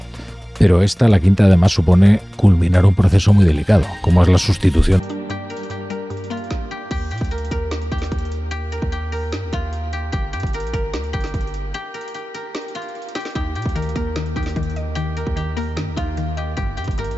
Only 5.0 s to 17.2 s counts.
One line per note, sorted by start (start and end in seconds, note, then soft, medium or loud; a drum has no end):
5.00 5.28 G2 medium
5.00 6.48 G2 medium
5.00 5.30 G3 medium
5.00 6.48 G3 medium
5.00 5.70 A#3 medium
5.00 6.48 D4 medium
5.00 5.61 F4 medium
5.00 5.30 G4 medium
5.00 5.50 A#4 medium
5.00 6.47 A#4 medium
5.00 closed hi-hat medium
5.10 6.10 D4 medium
5.10 closed hi-hat medium
5.29 5.68 G2 medium
5.29 5.70 G4 loud
5.29 closed hi-hat medium
5.50 5.90 A#4 medium
5.50 closed hi-hat medium
5.57 closed hi-hat medium
5.63 closed hi-hat medium
5.70 6.09 G2 medium
5.70 6.71 G4 medium
5.70 closed hi-hat medium
5.90 6.91 G3 medium
5.90 7.31 A#4 medium
5.90 closed hi-hat medium
6.10 6.91 G2 medium
6.10 closed hi-hat medium
6.17 closed hi-hat medium
6.24 closed hi-hat medium
6.30 6.91 A#3 medium
6.30 8.83 F4 medium
6.30 closed hi-hat medium
6.37 closed hi-hat soft
6.44 closed hi-hat soft
6.51 kick loud
6.51 snare medium
6.71 6.91 G4 medium
6.91 7.13 D#2 loud
6.91 7.11 G4 loud
6.91 kick loud
6.91 closed hi-hat medium
6.91 crash medium
7.11 7.21 A#2 loud
7.11 7.91 G4 medium
7.11 closed hi-hat medium
7.18 7.50 D2 loud
7.18 kick medium
7.18 closed hi-hat medium
7.24 closed hi-hat medium
7.31 7.51 A#4 medium
7.31 closed hi-hat medium
7.38 closed hi-hat medium
7.45 closed hi-hat medium
7.51 7.90 D#2 loud
7.51 8.72 A#4 medium
7.51 kick loud
7.51 closed hi-hat medium
7.71 snare loud
7.71 closed hi-hat medium
7.82 closed hi-hat medium
7.92 8.11 D#2 loud
7.92 8.51 G4 medium
7.92 kick medium
7.92 closed hi-hat soft
7.98 snare medium
7.98 closed hi-hat medium
8.05 closed hi-hat medium
8.12 8.79 D#2 loud
8.12 kick medium
8.12 closed hi-hat medium
8.18 closed hi-hat medium
8.25 closed hi-hat medium
8.32 closed hi-hat medium
8.51 8.92 G4 loud
8.51 closed hi-hat medium
8.72 9.12 A#4 medium
8.72 closed hi-hat medium
8.82 9.34 D#2 loud
8.82 kick medium
8.92 9.92 G4 medium
8.92 closed hi-hat medium
9.12 10.54 A#4 medium
9.12 open hi-hat medium
9.32 9.44 G2 loud
9.32 snare loud
9.32 closed hi-hat medium
9.43 9.52 D#2 loud
9.53 10.11 D#2 loud
9.53 12.05 F4 medium
9.53 kick medium
9.53 closed hi-hat medium
9.73 closed hi-hat medium
9.93 10.12 G4 medium
9.93 closed hi-hat medium
10.12 10.35 G1 loud
10.12 10.33 G4 medium
10.12 kick loud
10.12 closed hi-hat medium
10.33 10.43 G2 loud
10.33 11.13 G4 medium
10.33 closed hi-hat medium
10.40 10.65 G1 loud
10.40 kick loud
10.40 closed hi-hat medium
10.47 closed hi-hat medium
10.53 10.73 A#4 medium
10.53 closed hi-hat medium
10.60 10.73 A#1 loud
10.60 closed hi-hat medium
10.67 closed hi-hat medium
10.73 10.95 G1 loud
10.73 11.94 A#4 medium
10.73 kick loud
10.73 closed hi-hat medium
10.94 11.13 D2 loud
10.94 snare loud
10.94 closed hi-hat medium
11.04 closed hi-hat medium
11.13 11.33 G1 loud
11.13 11.74 G4 medium
11.13 kick medium
11.13 closed hi-hat soft
11.20 snare medium
11.20 closed hi-hat medium
11.27 closed hi-hat medium
11.34 11.73 G1 loud
11.34 kick medium
11.34 closed hi-hat medium
11.41 closed hi-hat medium
11.47 closed hi-hat medium
11.54 closed hi-hat medium
11.74 12.14 G4 loud
11.74 closed hi-hat medium
11.94 12.34 A#4 medium
11.94 closed hi-hat medium
12.01 closed hi-hat medium
12.08 closed hi-hat medium
12.14 13.15 G4 medium
12.14 closed hi-hat medium
12.34 13.75 A#4 medium
12.34 closed hi-hat medium
12.55 snare loud
12.55 closed hi-hat medium
12.61 closed hi-hat medium
12.68 closed hi-hat medium
12.75 15.27 F4 medium
12.75 closed hi-hat medium
12.82 closed hi-hat medium
12.88 closed hi-hat soft
12.95 closed hi-hat soft
13.02 closed hi-hat medium
13.09 closed hi-hat medium
13.15 13.35 G4 medium
13.15 snare medium
13.15 closed hi-hat medium
13.20 closed hi-hat medium
13.25 snare medium
13.25 closed hi-hat medium
13.30 closed hi-hat medium
13.35 13.57 D#2 loud
13.35 14.35 D#4 loud
13.35 13.55 G4 loud
13.35 kick loud
13.35 closed hi-hat medium
13.55 13.65 A#2 loud
13.55 14.36 G4 medium
13.55 closed hi-hat medium
13.62 13.94 D2 loud
13.62 kick medium
13.62 closed hi-hat medium
13.69 closed hi-hat medium
13.75 14.15 D#3 medium
13.75 13.95 A#4 medium
13.75 closed hi-hat medium
13.82 closed hi-hat medium
13.89 closed hi-hat medium
13.95 14.34 D#2 loud
13.95 14.96 A#3 medium
13.95 15.16 A#4 medium
13.95 kick loud
13.95 closed hi-hat medium
14.16 14.56 D#3 medium
14.16 snare loud
14.16 closed hi-hat medium
14.26 closed hi-hat medium
14.36 14.55 D#2 loud
14.36 15.37 D#4 medium
14.36 14.95 G4 medium
14.36 kick medium
14.36 closed hi-hat soft
14.43 snare medium
14.43 closed hi-hat medium
14.49 closed hi-hat medium
14.56 15.24 D#2 loud
14.56 14.95 D#3 medium
14.56 kick medium
14.56 closed hi-hat medium
14.63 closed hi-hat medium
14.70 closed hi-hat medium
14.76 15.77 D#5 medium
14.76 closed hi-hat medium
14.95 15.35 D#3 loud
14.95 15.36 G4 loud
14.95 closed hi-hat medium
15.17 15.56 A#4 medium
15.17 closed hi-hat medium
15.27 15.79 D#2 loud
15.27 kick medium
15.36 15.75 D#3 medium
15.36 16.37 G4 medium
15.36 closed hi-hat medium
15.56 16.57 A#3 medium
15.56 16.98 A#4 medium
15.56 open hi-hat medium
15.76 15.89 G2 loud
15.76 16.16 D#3 medium
15.76 snare loud
15.76 closed hi-hat medium
15.87 15.97 D#2 loud
15.96 16.55 D#2 loud
15.96 16.57 D#4 medium
15.96 17.18 F4 medium
15.96 kick medium
15.96 closed hi-hat medium
16.17 16.58 D#3 medium
16.17 closed hi-hat medium
16.37 16.56 G4 medium
16.37 16.57 D#5 medium
16.37 closed hi-hat medium
16.57 16.79 G1 loud
16.57 16.97 G2 medium
16.57 16.77 G4 medium
16.57 kick loud
16.57 closed hi-hat medium
16.77 16.87 G2 loud
16.77 17.18 G4 medium
16.77 closed hi-hat medium
16.84 17.09 G1 loud
16.84 kick medium
16.84 closed hi-hat medium
16.91 closed hi-hat medium
16.98 17.18 G2 medium
16.98 17.17 A#4 medium
16.98 closed hi-hat medium
17.04 17.17 A#1 loud
17.04 closed hi-hat medium
17.11 closed hi-hat medium